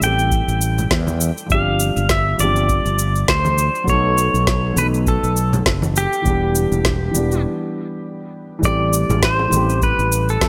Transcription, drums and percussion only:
0.01 high conga, cabasa
0.19 cabasa
0.31 kick, cabasa
0.48 cabasa
0.61 cabasa
0.78 low conga, cabasa
0.91 kick, snare, cabasa
1.07 high conga, cabasa
1.21 cabasa
1.38 cabasa
1.50 kick, cabasa
1.80 cabasa
1.97 cabasa
2.09 kick, snare, cabasa
2.39 high conga, cabasa
2.56 cabasa
2.69 kick, cabasa
2.86 cabasa
2.99 cabasa
3.16 cabasa
3.28 kick, snare, cabasa
3.45 high conga, cabasa
3.58 cabasa
3.75 cabasa
3.88 kick, cabasa
4.18 cabasa
4.35 cabasa
4.47 kick, snare, cabasa
4.76 high conga, cabasa
4.94 cabasa
5.07 kick, cabasa
5.24 cabasa
5.36 cabasa
5.53 low conga, cabasa
5.66 kick, snare, cabasa
5.82 high conga, cabasa
5.96 cabasa
6.13 cabasa
6.25 kick, cabasa
6.55 cabasa
6.72 cabasa
6.85 kick, snare, cabasa
7.14 high conga, cabasa
7.32 cabasa
8.63 kick, cabasa
8.93 cabasa
9.10 high bongo, low conga, cabasa
9.23 kick, snare, cabasa
9.39 high bongo
9.51 high conga, cabasa
9.69 cabasa
9.82 kick, cabasa
9.99 cabasa
10.12 cabasa
10.29 cabasa
10.41 kick, snare, cabasa

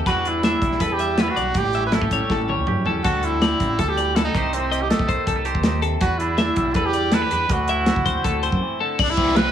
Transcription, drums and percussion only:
0.06 kick, closed hi-hat
0.25 closed hi-hat
0.43 snare, closed hi-hat
0.62 kick, closed hi-hat
0.72 snare
0.80 kick, closed hi-hat
0.99 closed hi-hat
1.18 snare, closed hi-hat
1.37 closed hi-hat
1.54 kick, closed hi-hat
1.64 snare
1.73 closed hi-hat
1.92 snare, closed hi-hat
2.02 kick
2.11 kick, closed hi-hat
2.30 kick, snare
2.49 high tom
2.67 mid tom
2.86 floor tom
3.04 kick, closed hi-hat, splash
3.23 closed hi-hat
3.42 snare, closed hi-hat
3.60 kick, closed hi-hat
3.79 kick, closed hi-hat
3.98 closed hi-hat
4.16 snare, closed hi-hat
4.35 kick, closed hi-hat
4.53 closed hi-hat
4.72 closed hi-hat
4.90 snare, closed hi-hat
4.99 kick, snare
5.09 kick, closed hi-hat
5.27 kick, closed hi-hat
5.45 closed hi-hat
5.55 kick
5.63 snare, closed hi-hat
5.82 closed hi-hat
6.01 kick, closed hi-hat
6.20 closed hi-hat
6.38 snare, closed hi-hat
6.56 kick, closed hi-hat
6.74 kick, closed hi-hat
6.93 closed hi-hat
7.12 snare, closed hi-hat
7.31 closed hi-hat
7.49 kick, closed hi-hat
7.68 closed hi-hat
7.86 snare, closed hi-hat
7.96 kick
8.06 kick, closed hi-hat
8.24 kick, closed hi-hat
8.43 closed hi-hat
8.52 kick
8.99 kick, crash
9.17 kick, ride
9.28 snare
9.36 snare, ride

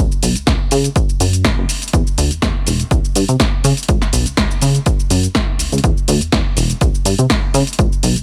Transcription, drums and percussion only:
0.12 cabasa
0.23 open hi-hat, cabasa
0.35 closed hi-hat, cabasa
0.47 kick, snare, closed hi-hat, cabasa
0.71 open hi-hat, cabasa
0.84 closed hi-hat, cabasa
0.96 kick, closed hi-hat, cabasa
1.09 cabasa
1.20 open hi-hat, cabasa
1.33 closed hi-hat, cabasa
1.44 kick, snare, closed hi-hat, cabasa
1.69 open hi-hat, cabasa
1.82 closed hi-hat, cabasa
1.88 closed hi-hat
1.93 kick, closed hi-hat, cabasa
2.07 cabasa
2.18 open hi-hat, cabasa
2.31 closed hi-hat, cabasa
2.42 kick, snare, closed hi-hat, cabasa
2.67 open hi-hat, cabasa
2.80 closed hi-hat, cabasa
2.91 kick, closed hi-hat, cabasa
3.05 cabasa
3.15 open hi-hat, cabasa
3.28 closed hi-hat, cabasa
3.40 kick, snare, closed hi-hat, cabasa
3.64 open hi-hat, cabasa
3.77 closed hi-hat, cabasa
3.83 closed hi-hat
3.88 kick, closed hi-hat, cabasa
4.02 snare, cabasa
4.13 open hi-hat, cabasa
4.26 closed hi-hat, cabasa
4.37 kick, snare, closed hi-hat, cabasa
4.51 cabasa
4.62 open hi-hat, cabasa
4.75 closed hi-hat, cabasa
4.86 kick, closed hi-hat, cabasa
5.00 cabasa
5.10 open hi-hat, cabasa
5.23 closed hi-hat, cabasa
5.35 kick, snare, closed hi-hat, cabasa
5.59 open hi-hat, cabasa
5.72 closed hi-hat, cabasa
5.78 closed hi-hat
5.84 kick, closed hi-hat, cabasa
5.97 cabasa
6.08 open hi-hat, cabasa
6.21 closed hi-hat, cabasa
6.32 kick, snare, closed hi-hat, cabasa
6.57 open hi-hat, cabasa
6.70 closed hi-hat, cabasa
6.81 kick, closed hi-hat, cabasa
6.95 cabasa
7.05 open hi-hat, cabasa
7.18 closed hi-hat, cabasa
7.30 kick, snare, closed hi-hat, cabasa
7.54 open hi-hat, cabasa
7.67 closed hi-hat, cabasa
7.73 closed hi-hat
7.79 kick, closed hi-hat, cabasa
7.92 cabasa
8.03 open hi-hat, cabasa
8.16 closed hi-hat, cabasa

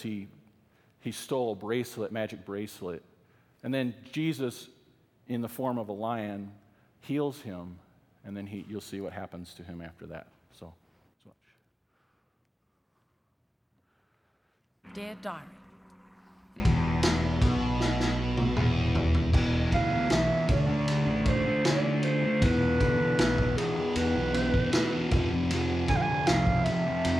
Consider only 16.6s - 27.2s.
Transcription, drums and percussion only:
16.65 kick, ride
17.03 snare, ride
17.42 kick, ride
17.80 snare
18.00 snare
18.37 high tom
18.57 mid tom
18.95 floor tom
19.14 floor tom
19.33 kick, crash
19.72 kick, ride
20.10 snare, ride
20.49 kick, ride
20.88 ride
21.26 kick, ride
21.65 snare, ride
22.03 ride
22.42 kick, ride
22.80 kick, ride
23.19 snare, ride
23.38 kick
23.58 ride
23.96 ride
24.34 ride
24.54 kick
24.73 snare, ride
25.11 kick, ride
25.51 ride
25.88 kick, snare, ride
26.27 snare, ride
26.47 kick
26.66 ride
27.05 ride

